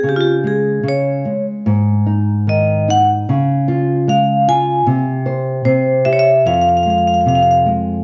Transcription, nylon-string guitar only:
X:1
M:2/4
L:1/8
Q:1/4=75
K:Dblyd
V:1 name="Nylon-string guitar" clef=bass
D, A, D, A, | A,, E E, E | D, F A, F | C, c C, G |
F,, A, C, A, |]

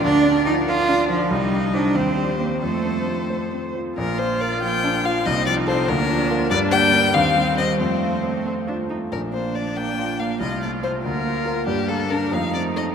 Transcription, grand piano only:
X:1
M:6/8
L:1/8
Q:3/8=93
K:Bb
V:1 name="Grand piano"
D,, D F, B D F, | C,, G, [Ec] E,, G, [Cc] | F,, C F, c C F, | B,,, F, B F, D F, |
C,, F, [FA] D,, F, [FB] | G,, G, [DB] E,, G, [Cc] | F,, A, c A, F A, | B,,, B, d B, F B, |
C,, A, [Fc] D,, B, [FB] | G,, B, [DB] F,, C [EA] |]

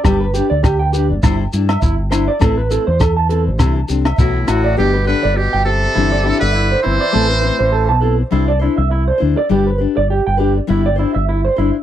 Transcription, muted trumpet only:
X:1
M:4/4
L:1/16
Q:"Swing 16ths" 1/4=102
K:G
V:1 name="Muted trumpet"
z16 | z12 E2 F2 | G2 B2 G2 A4- A B3 c2- | c6 z8 z2 |
z16 |]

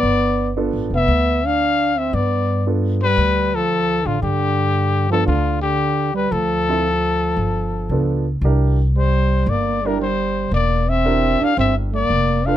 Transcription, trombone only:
X:1
M:4/4
L:1/8
Q:"Swing" 1/4=114
K:Gmix
V:1 name="Trombone" clef=bass
B,2 z B,2 D2 C | B,2 z G,2 F,2 D, | D,3 F, D, D,2 G, | F,6- F, z |
z2 G,2 _B, G, G,2 | _B, C2 D C B,2 D |]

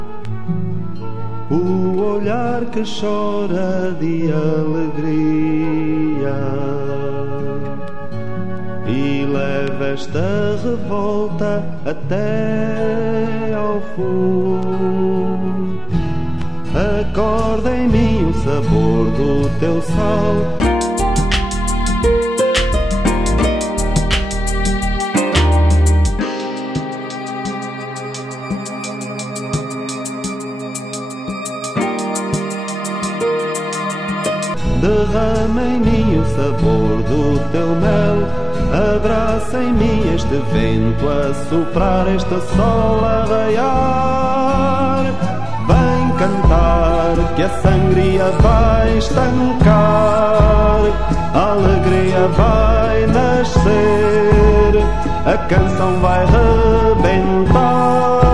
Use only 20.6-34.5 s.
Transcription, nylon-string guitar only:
X:1
M:4/4
L:1/8
Q:"Swing 16ths" 1/4=86
K:Ablyd
V:1 name="Nylon-string guitar"
F G3 B c e2 | e6 z2 | z8 | z8 |
G4 B3 e |]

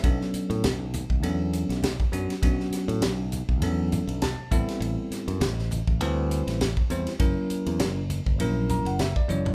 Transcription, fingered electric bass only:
X:1
M:4/4
L:1/16
Q:"Swing 16ths" 1/4=100
K:Ador
V:1 name="Fingered electric bass" clef=bass
B,,, z2 A,, B,,,3 B,,, E,,3 B,,,2 z F,, z | B,,, z2 A,, B,,,3 B,,, E,,3 B,,,2 z A,,, z | A,,, z2 F,, A,,,3 A,,, D,,3 A,,,2 z E,, z | F,,, z2 E,, F,,,3 F,,, ^A,,,3 F,,,2 z F,,, A,,, |]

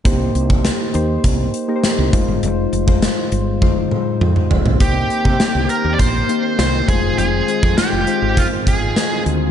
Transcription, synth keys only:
X:1
M:4/4
L:1/16
Q:1/4=101
K:Cm
V:1 name="Synth keys"
[B,EGc]4- [B,EGc] z [B,EGc]4 z [B,EGBc]3 [A,EFc]2- | [A,EFc]2 z [A,EFc]4 z [A,EFc]6 z2 | [B,EGc]2 z [B,EGc]4- [B,EGc] z2 [B,EGc]4 [A,EFc]2- | [A,EFc] z [A,EFc]3 z [A,EFc]6 z4 |]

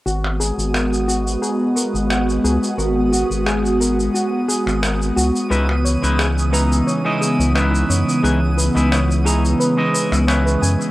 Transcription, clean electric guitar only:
X:1
M:4/4
L:1/16
Q:"Swing 16ths" 1/4=88
K:G#m
V:1 name="Clean electric guitar"
z16 | z16 | [G,CDEB] z2 [G,CDEB] z2 [G,CDEa]3 [G,CDEd]3 [G,CDEB]4 | [G,CDEB] z2 [G,CDEB] z2 [G,CDEa]3 [G,CDEd]3 [G,CEB]4 |]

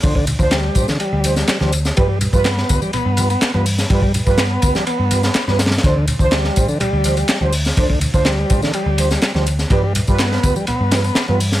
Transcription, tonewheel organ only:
X:1
M:4/4
L:1/16
Q:1/4=124
K:Ddor
V:1 name="Tonewheel organ" clef=bass
D, D, z2 G,3 D, G,3 G, G, G, z2 | G, G, z2 B,3 G, B,3 B, B, B, z2 | G, G, z2 B,3 G, B,3 B, B, B, z2 | D, D, z2 G,3 D, G,3 G, G, G, z2 |
D, D, z2 G,3 D, G,3 G, G, G, z2 | G, G, z2 B,3 G, B,3 B, B, B, z2 |]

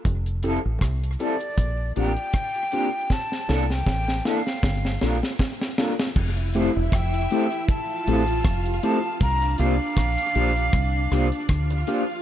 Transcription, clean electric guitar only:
X:1
M:4/4
L:1/8
Q:"Swing 16ths" 1/4=79
K:F
V:1 name="Clean electric guitar"
z [G,CEA] z [G,CEA] z [B,DGB] z [B,DGB] | z [E,B,DA] z [E,B,DA] z [G,DFB] z [G,DFB] | z [CEAc] z [CEAc] z [CEAc] z [CEAc] | z [B,DFc] z [B,DFc] z [B,DFc] z [B,DFc] |]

